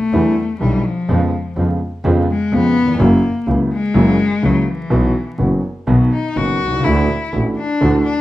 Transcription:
Already playing: cello A3
0.13 double bass E2, grand piano E2 D3 E3 G3 B3 E4
0.61 grand piano B1 B2 D3 G3 B3 E4, double bass B1, cello G3
0.85 cello F3
1.08 grand piano F2 C#3 F3 G#3 B3 F4, double bass F2
1.56 double bass F2, grand piano F2 C#3 F3 G#3 B3 F4
2.04 double bass F2, grand piano F2 C#3 F3 G#3 B3 F4
2.31 cello G#3
2.52 grand piano F2 C#3 F3 G#3 B3 F4, double bass F2, cello B3
2.83 grand piano D#2
2.87 grand piano E2
2.94 grand piano F2
2.99 double bass F#1, grand piano F#2 C#3 F#3 A#3 E4, cello A#3
3.47 double bass C#2, grand piano C#2 C#3 F#3 A#3 E4
3.73 cello G#3
3.94 double bass F#1, grand piano F#2 C#3 F#3 A#3 E4
4.42 grand piano C#2 C#3 F#3 A#3 E4, double bass C#2, cello F#3
4.61 cello F#3
4.70 cello E3
4.90 grand piano B1 B2 E3 F#3 B3 F#4, double bass B1
5.38 grand piano F#1 F#2 E3 F#3 B3 F#4, double bass F#1
5.87 grand piano B1 B2 D#3 F#3 B3 F#4, double bass B1
6.12 cello D#4
6.36 grand piano F#1 F#2 D#3 F#3 B3 F#4, double bass F#1, cello F#4
6.61 double bass C2
6.67 grand piano B1
6.73 grand piano C2
6.80 grand piano C#2
6.84 grand piano D2 D3 E3 A3 D4 F#4, double bass D2, cello E4
7.32 grand piano A1 A2 E3 A3 D4 F#4, double bass A1
7.57 cello D4
7.81 grand piano D2 D3 E3 A3 D4 F#4, double bass D2
8.04 cello D4

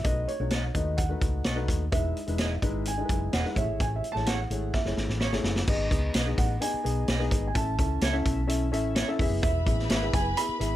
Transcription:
0.04 fingered electric bass B1, upright piano A3 D#4 F#4 B4, grand piano D#5, kick, closed hi-hat
0.28 grand piano C#5, closed hi-hat
0.40 fingered electric bass B1, upright piano A3 D#4 F#4 C#5
0.50 clean electric guitar F#4 A4 D#5, snare, closed hi-hat
0.74 fingered electric bass D#2, upright piano A3 D#4 F#4 B4, grand piano D#5, kick, closed hi-hat
0.97 grand piano F#5, kick, closed hi-hat
1.09 upright piano A3 D#4 F#4 B4
1.21 fingered electric bass C#2, kick, closed hi-hat
1.44 fingered electric bass B1, clean electric guitar F#4 A4 D#5, snare, closed hi-hat
1.55 upright piano A3 D#4 F#4 B4
1.68 fingered electric bass D#2, kick, closed hi-hat
1.92 fingered electric bass E1, upright piano G#3 D#4 E4 B4, grand piano E5, kick, closed hi-hat
2.17 closed hi-hat
2.27 fingered electric bass E1, upright piano G#3 D#4 E4 B4, closed hi-hat
2.38 clean electric guitar G#4 B4 D#5, snare, closed hi-hat
2.62 fingered electric bass G#1, upright piano G#3 D#4 E4 B4, kick, closed hi-hat
2.85 grand piano G#5, closed hi-hat
2.98 upright piano G#3 D#4 E4 A4
3.05 upright piano B4
3.09 fingered electric bass F#1, kick, closed hi-hat
3.33 fingered electric bass E1, clean electric guitar G#4 B4 D#5, grand piano F#5, snare, closed hi-hat
3.44 upright piano G#3 D#4 E4 B4, snare
3.55 fingered electric bass A1, upright piano A3 E4 G#4 C#5, grand piano E5, kick, closed hi-hat
3.67 fingered electric bass G#1
3.80 fingered electric bass A1, grand piano G#5, kick, closed hi-hat
3.96 grand piano E5
4.04 closed hi-hat
4.12 fingered electric bass A1, upright piano A3 E4 G#4, grand piano A5, snare
4.17 upright piano C#5
4.26 clean electric guitar E4 G#4 C#5, grand piano F#5, snare, closed hi-hat
4.50 fingered electric bass G#1, upright piano A3 E4 G#4 C#5, closed hi-hat
4.73 grand piano E5, kick, snare
4.85 fingered electric bass F#1, upright piano A3 E4 G#4 C#5, snare
4.97 fingered electric bass G#1, snare
5.08 fingered electric bass A1, snare
5.20 clean electric guitar E4 G#4 C#5, snare
5.32 fingered electric bass G#1, upright piano A3 E4 G#4 C#5, snare
5.43 fingered electric bass F#1, snare
5.56 snare
5.68 fingered electric bass G#1, upright piano B3 D#4 G#4 D#5, grand piano D#5, kick, crash
5.90 fingered electric bass C#2, upright piano B3 D#4 G#4 D#5, kick, closed hi-hat
6.14 fingered electric bass B1, clean electric guitar G#4 B4 D#5, snare, closed hi-hat
6.26 upright piano B3 D#4 G#4 D#5
6.38 fingered electric bass A1, grand piano F#5, kick, closed hi-hat
6.60 upright piano B3 D#4 G#4 D#5, grand piano G#5, closed hi-hat
6.74 muted fingered electric bass stroke
6.84 fingered electric bass B1, upright piano B3 D#4 G#4 D#5, closed hi-hat
7.08 fingered electric bass B1, clean electric guitar G#4 B4 D#5, snare, closed hi-hat
7.19 upright piano B3 D#4 G#4 D#5, snare
7.31 fingered electric bass G#1, kick, closed hi-hat
7.47 grand piano G#5
7.55 fingered electric bass A1, upright piano C#4 E4 A4 E5, grand piano A5, kick, closed hi-hat
7.78 fingered electric bass C#2, upright piano C#4 E4 A4 E5, kick, closed hi-hat
8.01 fingered electric bass C#2, clean electric guitar A4 C#5 E5, snare, closed hi-hat
8.12 upright piano C#4 E4 A4 E5
8.25 fingered electric bass B1, kick, closed hi-hat
8.47 upright piano C#4 E4 A4 E5, closed hi-hat
8.72 fingered electric bass A1, upright piano C#4 E4 A4 E5, closed hi-hat
8.95 clean electric guitar A4 C#5 E5, snare, closed hi-hat
9.08 upright piano C#4 E4 A4 E5
9.19 fingered electric bass E1, upright piano B3 E4 G#4 E5, kick, open hi-hat
9.30 fingered electric bass F#1
9.43 fingered electric bass E1, string section B4 B5, grand piano E5, kick, closed hi-hat
9.66 fingered electric bass A1, upright piano B3 E4 G#4 E5, kick, closed hi-hat
9.79 snare
9.89 fingered electric bass G#1, clean electric guitar G#4 B4 E5, snare, closed hi-hat
10.02 upright piano B3 E4 G#4 E5
10.13 fingered electric bass F#1, grand piano G#5, kick, closed hi-hat
10.37 upright piano B3 E4 G#4 E5, grand piano B5, closed hi-hat
10.49 muted fingered electric bass stroke
10.59 fingered electric bass G#1, upright piano B3 E4 G#4 E5, closed hi-hat

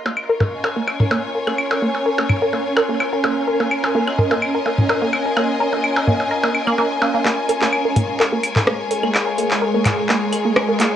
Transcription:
Already playing: synth drone C#4 C#5, string section F4
0.06 synth arpeggio sound A#3, percussion blips
0.10 string section A#4
0.17 claves
0.29 synth arpeggio sound A#4, string section C#5
0.40 synth arpeggio sound A#3, mid tom, percussion blips
0.53 string section G#5
0.64 synth arpeggio sound A#4, percussion blips
0.77 synth arpeggio sound A#3
0.88 claves, percussion blips
1.00 synth arpeggio sound A#4, mid tom
1.11 synth arpeggio sound A#3, percussion blips
1.35 synth arpeggio sound A#4
1.47 synth arpeggio sound A#3, claves, percussion blips
1.59 claves
1.71 synth arpeggio sound A#4, percussion blips
1.82 synth arpeggio sound A#3
1.95 percussion blips
2.06 synth arpeggio sound A#4
2.18 synth arpeggio sound A#3, percussion blips
2.29 mid tom, claves
2.42 synth arpeggio sound A#4
2.53 synth arpeggio sound A#3, percussion blips
2.77 synth arpeggio sound A#4, claves, percussion blips
2.89 synth arpeggio sound A#3
3.00 claves, percussion blips
3.13 synth arpeggio sound A#4
3.24 synth arpeggio sound A#3, percussion blips
3.48 synth arpeggio sound A#4
3.60 synth arpeggio sound A#3, percussion blips
3.71 claves
3.84 synth arpeggio sound A#4, percussion blips
3.95 synth arpeggio sound A#3
4.07 string section D#5, claves, percussion blips
4.18 synth arpeggio sound A#4, mid tom
4.31 synth arpeggio sound A#3, percussion blips
4.42 claves
4.55 synth arpeggio sound A#4
4.66 synth arpeggio sound A#3, percussion blips
4.78 mid tom
4.89 synth arpeggio sound A#4, percussion blips
5.02 synth arpeggio sound A#3
5.13 claves, percussion blips
5.25 synth arpeggio sound A#4
5.36 synth arpeggio sound A#3, claves, percussion blips
5.60 synth arpeggio sound A#4
5.73 synth arpeggio sound A#3, percussion blips
5.84 claves
5.96 synth arpeggio sound A#4, percussion blips
6.07 synth arpeggio sound A#3, mid tom
6.20 percussion blips
6.31 synth arpeggio sound A#4
6.43 synth arpeggio sound A#3, percussion blips
6.55 claves
6.67 synth arpeggio sound A#3, claves
6.78 synth arpeggio sound A#3, percussion blips
7.02 synth arpeggio sound A#3, percussion blips
7.14 synth arpeggio sound A#3
7.25 synth drone G#3 G#4, synth arpeggio sound A#3, clap
7.46 synth arpeggio sound A#4, string section C#5, open hi-hat
7.62 synth arpeggio sound A#3, clap
7.73 claves
7.85 synth arpeggio sound A#4
7.96 synth arpeggio sound A#3, mid tom, open hi-hat
8.20 synth arpeggio sound A#4, clap
8.32 synth arpeggio sound A#3
8.44 open hi-hat, claves
8.56 synth arpeggio sound A#4, clap, mid tom
8.67 synth arpeggio sound A#3, cross-stick
8.91 synth arpeggio sound A#4, open hi-hat
9.03 synth arpeggio sound A#3, claves
9.14 clap, claves
9.27 synth arpeggio sound A#4
9.38 synth arpeggio sound A#3, open hi-hat
9.51 clap
9.62 synth arpeggio sound A#4
9.74 synth arpeggio sound A#3
9.85 clap, mid tom, open hi-hat, claves
9.98 synth arpeggio sound A#4
10.09 synth arpeggio sound A#3, clap
10.33 synth arpeggio sound A#4, open hi-hat, claves
10.45 synth arpeggio sound A#3
10.56 cross-stick, claves
10.69 synth arpeggio sound A#4
10.80 synth arpeggio sound A#3, clap, open hi-hat

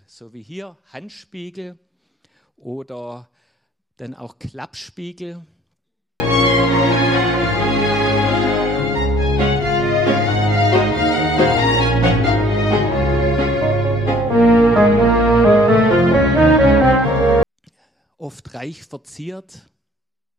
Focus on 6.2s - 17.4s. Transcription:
Already playing: harp A#2 C#4 F4
6.22 violin section F4 C#5 C#6, harp C#5
6.27 double bass section A#1, viola section F3 C#4, cello section C#4
6.47 violin section C6
6.71 violin section A#5
6.92 cello section F4, violin section G#5
7.16 violin section F#5
7.37 violin section F5
7.41 harp G#2
7.46 harp C#4
7.51 harp F4
7.55 violin section F4 C#5, cello section G#4, harp C#5
7.59 double bass section G#1, viola section G#3 C#4, violin section G#5
8.09 harp G#2
8.13 harp D#4
8.18 harp G#4
8.22 violin section F4, harp C5
8.26 viola section G#3 C4, violin section F5
8.48 violin section D#4 F#5
8.71 violin section C#4 F5
8.77 harp C#3
8.81 harp F4
8.86 harp G#4
8.90 harp C#5
8.95 double bass section C#2, violin section A#5
9.18 violin section G#5
9.39 viola section G#3 C#4, violin section F4 C#5 F#5
9.62 double bass section G#1, cello section F4, violin section F5
9.84 violin section D#5
10.06 viola section G#3 C#4, violin section F4 C#5 F5
10.11 harp G#2
10.15 harp D#4
10.20 harp G#4
10.24 harp C5, violin section F#5
10.29 double bass section G#1, cello section D#4
10.50 violin section F5
10.72 viola section G#3 D#4, violin section F#4 C5 D#5
10.95 double bass section D#2, violin section F5
11.16 violin section F#5
11.37 viola section G#3 D#4, violin section F#4 C5 F5
11.42 harp A#2
11.46 harp C#4
11.51 harp F4
11.55 harp C#5
11.59 double bass section A#1, cello section C#4, violin section A#5
11.81 violin section G#5
12.03 viola section F3 C#4, violin section F4 C#5 F#5
12.08 harp G#2
12.13 harp C4
12.17 harp F#4
12.21 harp G#4, violin section F5
12.26 double bass section G#1, cello section D#4
12.47 violin section D#5
12.70 viola section G#3 C4, violin section F#4 G#4
12.75 harp C#3
12.80 harp C#4
12.84 harp F4
12.89 harp G#4
12.93 double bass section C#2, cello section F4, violin section C#5
13.38 viola section G#3 C#4, bassoon C#4, violin section F4 G#4
13.61 double bass section G#1, bassoon D#4
13.84 bassoon C#4
14.06 viola section G#3 C#4, bassoon C4, violin section F4 G#4
14.30 double bass section A#1, harp A#2, cello section A#2, violin section A#3, oboe A#3, viola section A#3, bassoon A#3, french horn section A#3, clarinet A#3, flute A#4
14.54 harp C#4
14.75 double bass section G#1, cello section G#2, clarinet G#3, viola section G#3, bassoon G#3, violin section G#3, french horn section G#3, oboe G#4, flute G#4, harp A#4
14.98 double bass section A#1, cello section A#2, bassoon A#3, french horn section A#3, oboe A#3, violin section A#3, viola section A#3, clarinet A#3, flute A#4
15.22 harp F5
15.44 double bass section G#1, cello section G#2, bassoon G#3, french horn section G#3, clarinet G#3, viola section G#3, violin section G#3, oboe G#4, flute G#4, harp C#5
15.67 double bass section A1, cello section A2, harp C3, french horn section A3, bassoon A3, clarinet A3, violin section A3, viola section A3, oboe A4, flute A4
15.90 double bass section F1, cello section F2, french horn section F3, bassoon F3, viola section F3, clarinet F3, harp C4, violin section F4, oboe F4, flute F4
16.13 double bass section C#2, cello section C#3, french horn section C#4, violin section C#4, oboe C#4, bassoon C#4, viola section C#4, clarinet C#4, flute C#4, harp D#5
16.36 double bass section D#2, cello section D#3, bassoon D#4, oboe D#4, flute D#4, viola section D#4, violin section D#4, french horn section D#4, clarinet D#4, harp C5
16.58 double bass section C#2, cello section C#3, bassoon C#4, violin section C#4, oboe C#4, clarinet C#4, french horn section C#4, flute C#4, viola section C#4, harp F5
16.81 double bass section C2, cello section C3, violin section C4, bassoon C4, oboe C4, viola section C4, flute C4, clarinet C4, french horn section C4, harp C5
17.04 double bass section C#2, harp C#3, cello section C#3, bassoon A#3, clarinet A#4, viola section A#4, violin section C#5 F5, french horn section C#5 F5, oboe C#5, flute F5
17.27 harp A#3

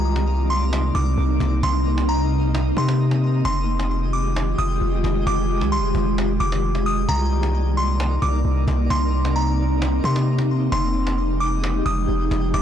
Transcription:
Already playing: 808-style bass C2, ambient pad C3 A#3 C4 D#4, synth texture A#3 D#4 D5, synth bell A#5
0.04 cajon slap
0.16 cajon slap
0.27 cajon slap
0.50 synth bell C6
0.73 cajon slap
0.95 808-style bass C2, synth bell D6, cajon bass
1.18 808-style bass C2, cajon slap
1.40 808-style bass C2, cajon bass, cajon slap
1.63 808-style bass C2, synth texture D#5, synth bell C6, cajon bass
1.86 cajon slap
1.98 cajon slap
2.09 synth bell A#5, cajon slap
2.55 cajon slap
2.77 808-style bass C3, synth bell C6, cajon bass
2.89 cajon slap
3.00 cajon slap
3.11 cajon slap
3.22 cajon slap
3.45 808-style bass F1, ambient pad D#3 G#3 F4 G4, synth texture G#3 G4, synth bell C6, cajon bass
3.68 cajon slap
3.79 cajon slap
3.91 cajon slap
4.13 synth bell D6
4.36 cajon slap
4.58 808-style bass F1, synth bell D#6, cajon bass
4.81 808-style bass F1, cajon slap
5.04 808-style bass F1, cajon bass, cajon slap
5.27 808-style bass F1, synth bell D6, cajon bass
5.50 cajon slap
5.61 808-style bass C2, cajon slap
5.72 synth bell C6, cajon slap
5.78 808-style bass F1
5.95 808-style bass F1, cajon bass
6.18 cajon slap
6.40 808-style bass F1, synth bell D6, cajon bass
6.52 cajon slap
6.63 cajon slap
6.75 cajon slap
6.86 synth bell D#6, cajon slap
7.09 808-style bass C2, ambient pad C3 A#3 D#4 D5, synth texture A#3 D#4 D5, synth bell A#5, cajon bass
7.31 cajon slap
7.43 cajon slap
7.54 cajon slap
7.77 synth bell C6
8.00 cajon slap
8.22 808-style bass C2, synth bell D6, cajon bass
8.45 808-style bass C2, cajon slap
8.68 808-style bass C2, cajon bass, cajon slap
8.90 808-style bass C2, ambient pad C4, synth bell C6, cajon bass
9.13 cajon slap
9.25 cajon slap
9.36 synth bell A#5, cajon slap
9.82 cajon slap
10.04 808-style bass C3, synth bell C6, cajon bass
10.16 cajon slap
10.27 cajon slap
10.39 cajon slap
10.50 cajon slap
10.72 808-style bass F1, ambient pad F3 G#3 G4, synth texture G#3 G4 D#5, synth bell C6, cajon bass
10.95 cajon slap
11.07 cajon slap
11.18 cajon slap
11.40 synth bell D6
11.64 cajon slap
11.86 808-style bass F1, synth bell D#6, cajon bass
12.09 808-style bass F1, cajon slap
12.31 808-style bass F1, cajon bass, cajon slap
12.54 808-style bass F1, synth bell D6, cajon bass

